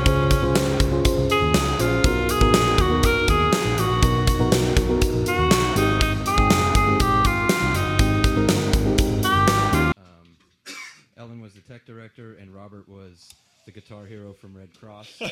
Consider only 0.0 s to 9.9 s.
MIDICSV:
0, 0, Header, 1, 5, 480
1, 0, Start_track
1, 0, Tempo, 495868
1, 57, Time_signature, 4, 2, 24, 8
1, 9604, End_track
2, 0, Start_track
2, 0, Title_t, "Alto saxophone"
2, 0, Program_c, 0, 65
2, 0, Note_on_c, 0, 61, 75
2, 541, Note_off_c, 0, 61, 0
2, 1269, Note_on_c, 0, 68, 87
2, 1751, Note_on_c, 0, 65, 73
2, 1766, Note_off_c, 0, 68, 0
2, 1984, Note_off_c, 0, 65, 0
2, 1992, Note_on_c, 0, 65, 84
2, 2232, Note_on_c, 0, 68, 96
2, 2247, Note_off_c, 0, 65, 0
2, 2714, Note_on_c, 0, 66, 88
2, 2729, Note_off_c, 0, 68, 0
2, 2952, Note_on_c, 0, 70, 98
2, 2967, Note_off_c, 0, 66, 0
2, 3185, Note_off_c, 0, 70, 0
2, 3189, Note_on_c, 0, 68, 93
2, 3670, Note_on_c, 0, 66, 84
2, 3685, Note_off_c, 0, 68, 0
2, 4384, Note_off_c, 0, 66, 0
2, 5110, Note_on_c, 0, 66, 88
2, 5551, Note_off_c, 0, 66, 0
2, 5590, Note_on_c, 0, 63, 77
2, 5807, Note_off_c, 0, 63, 0
2, 5826, Note_on_c, 0, 63, 83
2, 5932, Note_off_c, 0, 63, 0
2, 6068, Note_on_c, 0, 68, 101
2, 6510, Note_off_c, 0, 68, 0
2, 6545, Note_on_c, 0, 68, 91
2, 6787, Note_on_c, 0, 67, 96
2, 6802, Note_off_c, 0, 68, 0
2, 7027, Note_on_c, 0, 65, 89
2, 7042, Note_off_c, 0, 67, 0
2, 7507, Note_on_c, 0, 63, 74
2, 7521, Note_off_c, 0, 65, 0
2, 8222, Note_off_c, 0, 63, 0
2, 8949, Note_on_c, 0, 67, 103
2, 9426, Note_on_c, 0, 65, 88
2, 9440, Note_off_c, 0, 67, 0
2, 9604, Note_off_c, 0, 65, 0
2, 9604, End_track
3, 0, Start_track
3, 0, Title_t, "FM electric piano"
3, 0, Program_c, 1, 5
3, 0, Control_c, 1, 64, 127
3, 0, Note_on_c, 1, 49, 55
3, 0, Note_on_c, 1, 61, 63
3, 0, Note_on_c, 1, 65, 61
3, 0, Note_on_c, 1, 68, 62
3, 0, Note_on_c, 1, 72, 74
3, 50, Note_off_c, 1, 61, 0
3, 50, Note_on_c, 1, 61, 64
3, 55, Note_off_c, 1, 65, 0
3, 55, Note_on_c, 1, 65, 63
3, 57, Note_off_c, 1, 49, 0
3, 57, Note_on_c, 1, 49, 57
3, 58, Note_off_c, 1, 68, 0
3, 58, Note_on_c, 1, 68, 61
3, 63, Note_off_c, 1, 72, 0
3, 63, Note_on_c, 1, 72, 72
3, 307, Note_off_c, 1, 61, 0
3, 309, Note_off_c, 1, 65, 0
3, 311, Note_off_c, 1, 68, 0
3, 313, Note_off_c, 1, 72, 0
3, 411, Note_on_c, 1, 61, 76
3, 415, Note_on_c, 1, 65, 70
3, 419, Note_on_c, 1, 68, 69
3, 422, Note_on_c, 1, 72, 84
3, 738, Note_off_c, 1, 49, 0
3, 752, Note_off_c, 1, 61, 0
3, 754, Note_off_c, 1, 65, 0
3, 755, Note_off_c, 1, 68, 0
3, 757, Note_off_c, 1, 72, 0
3, 891, Note_on_c, 1, 61, 82
3, 895, Note_on_c, 1, 65, 72
3, 899, Note_on_c, 1, 68, 71
3, 903, Note_on_c, 1, 72, 86
3, 1485, Note_off_c, 1, 61, 0
3, 1487, Note_off_c, 1, 65, 0
3, 1489, Note_off_c, 1, 68, 0
3, 1491, Note_off_c, 1, 72, 0
3, 1731, Note_on_c, 1, 61, 68
3, 1735, Note_on_c, 1, 65, 58
3, 1739, Note_on_c, 1, 68, 59
3, 1743, Note_on_c, 1, 72, 70
3, 1903, Note_off_c, 1, 61, 0
3, 1905, Note_off_c, 1, 65, 0
3, 1907, Note_off_c, 1, 68, 0
3, 1909, Note_off_c, 1, 72, 0
3, 1972, Note_on_c, 1, 59, 67
3, 1976, Note_on_c, 1, 63, 63
3, 1978, Note_on_c, 1, 47, 58
3, 1980, Note_on_c, 1, 66, 60
3, 1984, Note_on_c, 1, 70, 71
3, 1992, Control_c, 1, 64, 0
3, 2143, Control_c, 1, 64, 127
3, 2228, Note_off_c, 1, 59, 0
3, 2230, Note_off_c, 1, 63, 0
3, 2232, Note_off_c, 1, 66, 0
3, 2233, Note_off_c, 1, 70, 0
3, 2331, Note_on_c, 1, 59, 72
3, 2335, Note_on_c, 1, 63, 59
3, 2338, Note_on_c, 1, 66, 58
3, 2341, Note_on_c, 1, 70, 74
3, 2659, Note_off_c, 1, 47, 0
3, 2671, Note_off_c, 1, 59, 0
3, 2673, Note_off_c, 1, 63, 0
3, 2675, Note_off_c, 1, 66, 0
3, 2677, Note_off_c, 1, 70, 0
3, 2810, Note_on_c, 1, 59, 67
3, 2814, Note_on_c, 1, 63, 60
3, 2817, Note_on_c, 1, 66, 63
3, 2822, Note_on_c, 1, 70, 70
3, 3489, Note_off_c, 1, 59, 0
3, 3491, Note_off_c, 1, 63, 0
3, 3492, Note_off_c, 1, 66, 0
3, 3495, Note_off_c, 1, 70, 0
3, 3890, Note_on_c, 1, 59, 67
3, 3895, Note_on_c, 1, 63, 60
3, 3897, Note_on_c, 1, 47, 58
3, 3899, Note_on_c, 1, 66, 62
3, 3903, Note_on_c, 1, 70, 73
3, 4147, Note_off_c, 1, 59, 0
3, 4149, Note_off_c, 1, 63, 0
3, 4151, Note_off_c, 1, 66, 0
3, 4153, Note_off_c, 1, 70, 0
3, 4252, Note_on_c, 1, 59, 80
3, 4255, Note_on_c, 1, 63, 73
3, 4259, Note_on_c, 1, 66, 72
3, 4263, Note_on_c, 1, 70, 90
3, 4578, Note_off_c, 1, 47, 0
3, 4592, Note_off_c, 1, 59, 0
3, 4594, Note_off_c, 1, 63, 0
3, 4595, Note_off_c, 1, 66, 0
3, 4597, Note_off_c, 1, 70, 0
3, 4733, Note_on_c, 1, 59, 76
3, 4737, Note_on_c, 1, 63, 71
3, 4740, Note_on_c, 1, 66, 71
3, 4745, Note_on_c, 1, 70, 85
3, 5325, Note_off_c, 1, 59, 0
3, 5327, Note_off_c, 1, 63, 0
3, 5329, Note_off_c, 1, 66, 0
3, 5331, Note_off_c, 1, 70, 0
3, 5573, Note_on_c, 1, 56, 65
3, 5576, Note_on_c, 1, 60, 60
3, 5579, Note_on_c, 1, 44, 54
3, 5580, Note_on_c, 1, 63, 60
3, 5583, Note_on_c, 1, 67, 76
3, 5590, Control_c, 1, 64, 0
3, 5771, Control_c, 1, 64, 127
3, 6055, Note_off_c, 1, 56, 0
3, 6057, Note_off_c, 1, 60, 0
3, 6059, Note_off_c, 1, 63, 0
3, 6060, Note_off_c, 1, 67, 0
3, 6172, Note_on_c, 1, 56, 68
3, 6176, Note_on_c, 1, 60, 60
3, 6179, Note_on_c, 1, 63, 60
3, 6184, Note_on_c, 1, 79, 72
3, 6259, Note_off_c, 1, 44, 0
3, 6512, Note_off_c, 1, 56, 0
3, 6514, Note_off_c, 1, 60, 0
3, 6516, Note_off_c, 1, 63, 0
3, 6518, Note_off_c, 1, 79, 0
3, 6652, Note_on_c, 1, 56, 67
3, 6655, Note_on_c, 1, 60, 62
3, 6660, Note_on_c, 1, 63, 58
3, 6664, Note_on_c, 1, 67, 70
3, 7330, Note_off_c, 1, 56, 0
3, 7331, Note_off_c, 1, 60, 0
3, 7334, Note_off_c, 1, 63, 0
3, 7335, Note_off_c, 1, 67, 0
3, 7498, Note_on_c, 1, 44, 56
3, 7733, Note_on_c, 1, 56, 66
3, 7737, Note_on_c, 1, 60, 61
3, 7742, Note_on_c, 1, 63, 62
3, 7745, Note_on_c, 1, 67, 74
3, 7988, Note_off_c, 1, 56, 0
3, 7990, Note_off_c, 1, 60, 0
3, 7992, Note_off_c, 1, 63, 0
3, 7994, Note_off_c, 1, 67, 0
3, 8093, Note_on_c, 1, 56, 78
3, 8096, Note_on_c, 1, 60, 72
3, 8099, Note_on_c, 1, 63, 69
3, 8104, Note_on_c, 1, 70, 89
3, 8179, Note_off_c, 1, 44, 0
3, 8432, Note_off_c, 1, 56, 0
3, 8434, Note_off_c, 1, 60, 0
3, 8436, Note_off_c, 1, 63, 0
3, 8438, Note_off_c, 1, 70, 0
3, 8571, Note_on_c, 1, 56, 82
3, 8575, Note_on_c, 1, 60, 74
3, 8578, Note_on_c, 1, 63, 73
3, 8582, Note_on_c, 1, 67, 83
3, 9165, Note_off_c, 1, 56, 0
3, 9167, Note_off_c, 1, 60, 0
3, 9168, Note_off_c, 1, 63, 0
3, 9170, Note_off_c, 1, 67, 0
3, 9411, Note_on_c, 1, 58, 65
3, 9415, Note_on_c, 1, 61, 68
3, 9416, Note_on_c, 1, 51, 57
3, 9418, Note_on_c, 1, 63, 62
3, 9423, Note_on_c, 1, 67, 75
3, 9431, Control_c, 1, 64, 0
3, 9595, Control_c, 1, 64, 127
3, 9604, Note_off_c, 1, 51, 0
3, 9604, Note_off_c, 1, 58, 0
3, 9604, Note_off_c, 1, 61, 0
3, 9604, Note_off_c, 1, 63, 0
3, 9604, Note_off_c, 1, 67, 0
3, 9604, End_track
4, 0, Start_track
4, 0, Title_t, "Picked electric bass"
4, 0, Program_c, 2, 34
4, 56, Note_on_c, 2, 37, 89
4, 327, Note_off_c, 2, 37, 0
4, 415, Note_on_c, 2, 36, 75
4, 506, Note_off_c, 2, 36, 0
4, 536, Note_on_c, 2, 37, 76
4, 716, Note_off_c, 2, 37, 0
4, 774, Note_on_c, 2, 37, 84
4, 955, Note_off_c, 2, 37, 0
4, 1137, Note_on_c, 2, 36, 89
4, 1227, Note_off_c, 2, 36, 0
4, 1376, Note_on_c, 2, 39, 71
4, 1466, Note_off_c, 2, 39, 0
4, 1496, Note_on_c, 2, 37, 84
4, 1676, Note_off_c, 2, 37, 0
4, 1736, Note_on_c, 2, 34, 84
4, 1916, Note_off_c, 2, 34, 0
4, 1978, Note_on_c, 2, 35, 94
4, 2248, Note_off_c, 2, 35, 0
4, 2335, Note_on_c, 2, 32, 77
4, 2426, Note_off_c, 2, 32, 0
4, 2455, Note_on_c, 2, 34, 84
4, 2636, Note_off_c, 2, 34, 0
4, 2694, Note_on_c, 2, 39, 83
4, 2938, Note_off_c, 2, 39, 0
4, 2938, Note_on_c, 2, 35, 80
4, 3117, Note_off_c, 2, 35, 0
4, 3176, Note_on_c, 2, 39, 86
4, 3357, Note_off_c, 2, 39, 0
4, 3537, Note_on_c, 2, 34, 77
4, 3627, Note_off_c, 2, 34, 0
4, 3655, Note_on_c, 2, 33, 78
4, 3746, Note_off_c, 2, 33, 0
4, 3775, Note_on_c, 2, 34, 83
4, 3866, Note_off_c, 2, 34, 0
4, 3898, Note_on_c, 2, 35, 94
4, 4167, Note_off_c, 2, 35, 0
4, 4256, Note_on_c, 2, 34, 81
4, 4346, Note_off_c, 2, 34, 0
4, 4376, Note_on_c, 2, 35, 87
4, 4556, Note_off_c, 2, 35, 0
4, 4614, Note_on_c, 2, 35, 82
4, 4795, Note_off_c, 2, 35, 0
4, 4976, Note_on_c, 2, 34, 83
4, 5067, Note_off_c, 2, 34, 0
4, 5216, Note_on_c, 2, 39, 76
4, 5335, Note_off_c, 2, 39, 0
4, 5335, Note_on_c, 2, 35, 80
4, 5516, Note_off_c, 2, 35, 0
4, 5573, Note_on_c, 2, 32, 88
4, 6025, Note_off_c, 2, 32, 0
4, 6174, Note_on_c, 2, 32, 79
4, 6265, Note_off_c, 2, 32, 0
4, 6297, Note_on_c, 2, 29, 83
4, 6477, Note_off_c, 2, 29, 0
4, 6535, Note_on_c, 2, 31, 81
4, 6716, Note_off_c, 2, 31, 0
4, 6778, Note_on_c, 2, 34, 90
4, 7017, Note_off_c, 2, 34, 0
4, 7017, Note_on_c, 2, 32, 82
4, 7197, Note_off_c, 2, 32, 0
4, 7379, Note_on_c, 2, 36, 77
4, 7469, Note_off_c, 2, 36, 0
4, 7498, Note_on_c, 2, 30, 89
4, 7588, Note_off_c, 2, 30, 0
4, 7618, Note_on_c, 2, 31, 76
4, 7708, Note_off_c, 2, 31, 0
4, 7738, Note_on_c, 2, 32, 87
4, 8008, Note_off_c, 2, 32, 0
4, 8100, Note_on_c, 2, 32, 83
4, 8189, Note_off_c, 2, 32, 0
4, 8219, Note_on_c, 2, 31, 76
4, 8398, Note_off_c, 2, 31, 0
4, 8454, Note_on_c, 2, 32, 88
4, 8635, Note_off_c, 2, 32, 0
4, 8816, Note_on_c, 2, 32, 82
4, 8906, Note_off_c, 2, 32, 0
4, 9056, Note_on_c, 2, 31, 79
4, 9146, Note_off_c, 2, 31, 0
4, 9174, Note_on_c, 2, 32, 91
4, 9355, Note_off_c, 2, 32, 0
4, 9415, Note_on_c, 2, 39, 103
4, 9604, Note_off_c, 2, 39, 0
4, 9604, End_track
5, 0, Start_track
5, 0, Title_t, "Drums"
5, 57, Note_on_c, 9, 36, 104
5, 57, Note_on_c, 9, 42, 71
5, 154, Note_off_c, 9, 36, 0
5, 154, Note_off_c, 9, 42, 0
5, 297, Note_on_c, 9, 42, 67
5, 298, Note_on_c, 9, 36, 81
5, 394, Note_off_c, 9, 42, 0
5, 395, Note_off_c, 9, 36, 0
5, 536, Note_on_c, 9, 42, 76
5, 537, Note_on_c, 9, 38, 101
5, 633, Note_off_c, 9, 42, 0
5, 634, Note_off_c, 9, 38, 0
5, 775, Note_on_c, 9, 36, 85
5, 779, Note_on_c, 9, 42, 58
5, 872, Note_off_c, 9, 36, 0
5, 876, Note_off_c, 9, 42, 0
5, 1015, Note_on_c, 9, 42, 83
5, 1019, Note_on_c, 9, 36, 86
5, 1112, Note_off_c, 9, 42, 0
5, 1116, Note_off_c, 9, 36, 0
5, 1256, Note_on_c, 9, 42, 57
5, 1352, Note_off_c, 9, 42, 0
5, 1494, Note_on_c, 9, 38, 106
5, 1496, Note_on_c, 9, 42, 86
5, 1591, Note_off_c, 9, 38, 0
5, 1593, Note_off_c, 9, 42, 0
5, 1737, Note_on_c, 9, 42, 67
5, 1834, Note_off_c, 9, 42, 0
5, 1977, Note_on_c, 9, 36, 102
5, 1977, Note_on_c, 9, 42, 69
5, 2074, Note_off_c, 9, 36, 0
5, 2074, Note_off_c, 9, 42, 0
5, 2216, Note_on_c, 9, 42, 67
5, 2313, Note_off_c, 9, 42, 0
5, 2335, Note_on_c, 9, 36, 79
5, 2431, Note_off_c, 9, 36, 0
5, 2457, Note_on_c, 9, 42, 80
5, 2458, Note_on_c, 9, 38, 108
5, 2553, Note_off_c, 9, 42, 0
5, 2555, Note_off_c, 9, 38, 0
5, 2694, Note_on_c, 9, 36, 85
5, 2698, Note_on_c, 9, 42, 56
5, 2791, Note_off_c, 9, 36, 0
5, 2795, Note_off_c, 9, 42, 0
5, 2934, Note_on_c, 9, 42, 84
5, 2938, Note_on_c, 9, 36, 88
5, 3031, Note_off_c, 9, 42, 0
5, 3035, Note_off_c, 9, 36, 0
5, 3175, Note_on_c, 9, 42, 59
5, 3177, Note_on_c, 9, 36, 78
5, 3271, Note_off_c, 9, 42, 0
5, 3274, Note_off_c, 9, 36, 0
5, 3414, Note_on_c, 9, 38, 102
5, 3416, Note_on_c, 9, 42, 84
5, 3510, Note_off_c, 9, 38, 0
5, 3512, Note_off_c, 9, 42, 0
5, 3657, Note_on_c, 9, 42, 64
5, 3754, Note_off_c, 9, 42, 0
5, 3897, Note_on_c, 9, 36, 98
5, 3897, Note_on_c, 9, 42, 72
5, 3994, Note_off_c, 9, 36, 0
5, 3994, Note_off_c, 9, 42, 0
5, 4137, Note_on_c, 9, 42, 72
5, 4138, Note_on_c, 9, 36, 86
5, 4233, Note_off_c, 9, 42, 0
5, 4235, Note_off_c, 9, 36, 0
5, 4375, Note_on_c, 9, 42, 79
5, 4377, Note_on_c, 9, 38, 103
5, 4472, Note_off_c, 9, 42, 0
5, 4473, Note_off_c, 9, 38, 0
5, 4614, Note_on_c, 9, 36, 90
5, 4617, Note_on_c, 9, 42, 59
5, 4711, Note_off_c, 9, 36, 0
5, 4714, Note_off_c, 9, 42, 0
5, 4855, Note_on_c, 9, 42, 85
5, 4858, Note_on_c, 9, 36, 85
5, 4952, Note_off_c, 9, 42, 0
5, 4955, Note_off_c, 9, 36, 0
5, 5094, Note_on_c, 9, 42, 59
5, 5190, Note_off_c, 9, 42, 0
5, 5334, Note_on_c, 9, 38, 100
5, 5336, Note_on_c, 9, 42, 93
5, 5430, Note_off_c, 9, 38, 0
5, 5433, Note_off_c, 9, 42, 0
5, 5577, Note_on_c, 9, 42, 66
5, 5674, Note_off_c, 9, 42, 0
5, 5817, Note_on_c, 9, 36, 98
5, 5817, Note_on_c, 9, 42, 68
5, 5914, Note_off_c, 9, 36, 0
5, 5914, Note_off_c, 9, 42, 0
5, 6057, Note_on_c, 9, 42, 68
5, 6154, Note_off_c, 9, 42, 0
5, 6175, Note_on_c, 9, 36, 77
5, 6271, Note_off_c, 9, 36, 0
5, 6295, Note_on_c, 9, 42, 78
5, 6297, Note_on_c, 9, 38, 104
5, 6392, Note_off_c, 9, 42, 0
5, 6393, Note_off_c, 9, 38, 0
5, 6534, Note_on_c, 9, 36, 88
5, 6538, Note_on_c, 9, 42, 58
5, 6631, Note_off_c, 9, 36, 0
5, 6635, Note_off_c, 9, 42, 0
5, 6774, Note_on_c, 9, 42, 81
5, 6778, Note_on_c, 9, 36, 89
5, 6871, Note_off_c, 9, 42, 0
5, 6875, Note_off_c, 9, 36, 0
5, 7014, Note_on_c, 9, 42, 62
5, 7017, Note_on_c, 9, 36, 76
5, 7111, Note_off_c, 9, 42, 0
5, 7114, Note_off_c, 9, 36, 0
5, 7254, Note_on_c, 9, 38, 108
5, 7256, Note_on_c, 9, 42, 91
5, 7351, Note_off_c, 9, 38, 0
5, 7353, Note_off_c, 9, 42, 0
5, 7497, Note_on_c, 9, 42, 65
5, 7594, Note_off_c, 9, 42, 0
5, 7736, Note_on_c, 9, 42, 70
5, 7738, Note_on_c, 9, 36, 103
5, 7833, Note_off_c, 9, 42, 0
5, 7834, Note_off_c, 9, 36, 0
5, 7977, Note_on_c, 9, 42, 70
5, 7978, Note_on_c, 9, 36, 84
5, 8074, Note_off_c, 9, 42, 0
5, 8075, Note_off_c, 9, 36, 0
5, 8215, Note_on_c, 9, 42, 79
5, 8216, Note_on_c, 9, 38, 106
5, 8311, Note_off_c, 9, 42, 0
5, 8313, Note_off_c, 9, 38, 0
5, 8455, Note_on_c, 9, 36, 86
5, 8459, Note_on_c, 9, 42, 57
5, 8552, Note_off_c, 9, 36, 0
5, 8555, Note_off_c, 9, 42, 0
5, 8693, Note_on_c, 9, 42, 82
5, 8698, Note_on_c, 9, 36, 88
5, 8790, Note_off_c, 9, 42, 0
5, 8795, Note_off_c, 9, 36, 0
5, 8934, Note_on_c, 9, 42, 62
5, 9030, Note_off_c, 9, 42, 0
5, 9173, Note_on_c, 9, 38, 109
5, 9175, Note_on_c, 9, 42, 90
5, 9270, Note_off_c, 9, 38, 0
5, 9272, Note_off_c, 9, 42, 0
5, 9417, Note_on_c, 9, 42, 65
5, 9513, Note_off_c, 9, 42, 0
5, 9604, End_track
0, 0, End_of_file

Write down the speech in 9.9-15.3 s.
Um, Ellen was the tech director, and Robert was the guitar hero from Redd Kross.